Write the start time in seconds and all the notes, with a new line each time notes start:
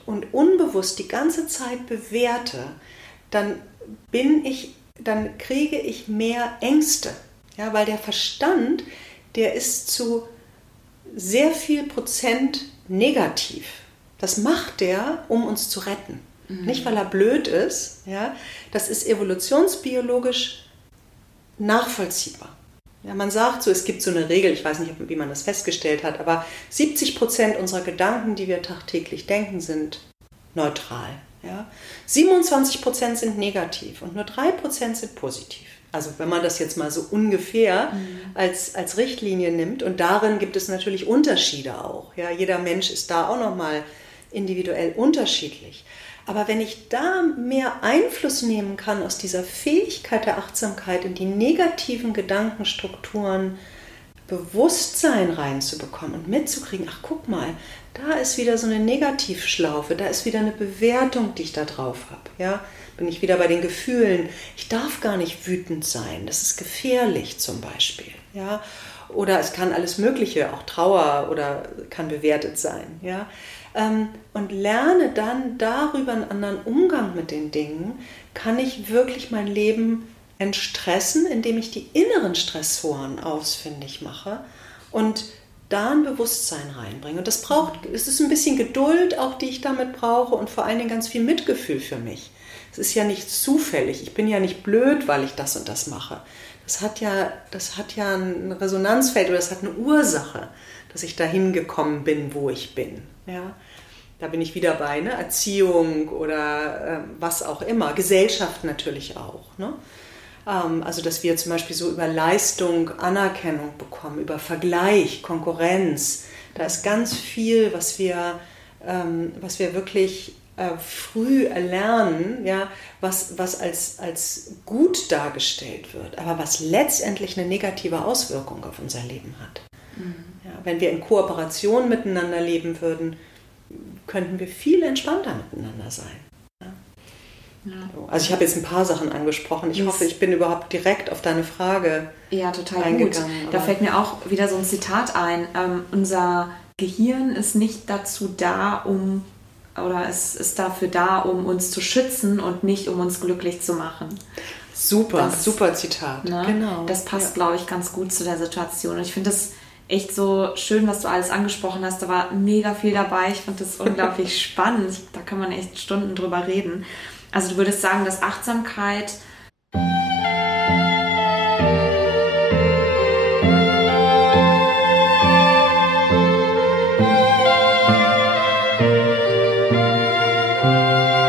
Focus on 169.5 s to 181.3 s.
169.75 F2 G5
170.23 A4 F5
170.68 F2
171.15 A4 E5
171.59 E2 G4 A#4 D5
172.05 A#4
172.51 E2 A4 C5
172.97 G4 A#4
173.42 F2 A4 F5
173.88 C5 G5
174.33 F2 C5 A5
174.79 C5
175.22 F2 D5
175.67 C5
176.10 F2 A4
176.56 A#4 C5
176.99 A2 C5 G5
177.43 C5 F5
177.88 A2 D5
178.34 C5 E5
178.80 A#2 A#4 D5
179.26 G4 A#4
179.70 A#2 F4 F5
180.17 A#4
180.61 C3 G4 C5 F5
181.09 G4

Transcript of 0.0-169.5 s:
und unbewusst die ganze Zeit bewerte, dann bin ich, dann kriege ich mehr Ängste. Ja, weil der Verstand, der ist zu sehr viel Prozent negativ. Das macht der, um uns zu retten. Mhm. Nicht, weil er blöd ist. Ja? Das ist evolutionsbiologisch nachvollziehbar. Ja, man sagt so, es gibt so eine Regel, ich weiß nicht, wie man das festgestellt hat, aber 70 Prozent unserer Gedanken, die wir tagtäglich denken, sind neutral. Ja? 27 Prozent sind negativ und nur 3 Prozent sind positiv. Also wenn man das jetzt mal so ungefähr mhm. als, als Richtlinie nimmt und darin gibt es natürlich Unterschiede auch. Ja? Jeder Mensch ist da auch nochmal individuell unterschiedlich. Aber wenn ich da mehr Einfluss nehmen kann aus dieser Fähigkeit der Achtsamkeit in die negativen Gedankenstrukturen, Bewusstsein reinzubekommen und mitzukriegen, ach guck mal, da ist wieder so eine Negativschlaufe, da ist wieder eine Bewertung, die ich da drauf habe. Ja? Bin ich wieder bei den Gefühlen. Ich darf gar nicht wütend sein, das ist gefährlich zum Beispiel. Ja? Oder es kann alles Mögliche, auch Trauer oder kann bewertet sein. Ja? Ähm, und lerne dann darüber einen anderen Umgang mit den Dingen, kann ich wirklich mein Leben entstressen, indem ich die inneren Stressoren ausfindig mache und da ein Bewusstsein reinbringe. Und das braucht, es ist ein bisschen Geduld auch, die ich damit brauche und vor allen Dingen ganz viel Mitgefühl für mich. Es ist ja nicht zufällig. Ich bin ja nicht blöd, weil ich das und das mache. Das hat ja, das hat ja ein Resonanzfeld oder das hat eine Ursache dass ich dahin gekommen bin, wo ich bin. Ja? Da bin ich wieder bei ne? Erziehung oder äh, was auch immer, Gesellschaft natürlich auch. Ne? Ähm, also dass wir zum Beispiel so über Leistung Anerkennung bekommen, über Vergleich, Konkurrenz. Da ist ganz viel, was wir, ähm, was wir wirklich äh, früh erlernen, ja, was, was als, als gut dargestellt wird, aber was letztendlich eine negative Auswirkung auf unser Leben hat. Mhm. Ja, wenn wir in Kooperation miteinander leben würden, könnten wir viel entspannter miteinander sein. Ja. Also ich habe jetzt ein paar Sachen angesprochen. Ich yes. hoffe, ich bin überhaupt direkt auf deine Frage ja, total eingegangen. Gut. Da fällt mir auch wieder so ein Zitat ein. Ähm, unser Gehirn ist nicht dazu da, um oder es ist dafür da, um uns zu schützen und nicht um uns glücklich zu machen. Super, das, super Zitat. Ne, genau. Das passt, ja. glaube ich, ganz gut zu der Situation. Und ich finde das echt so schön, was du alles angesprochen hast. Da war mega viel dabei. Ich fand das unglaublich spannend. Da kann man echt Stunden drüber reden. Also du würdest sagen, dass Achtsamkeit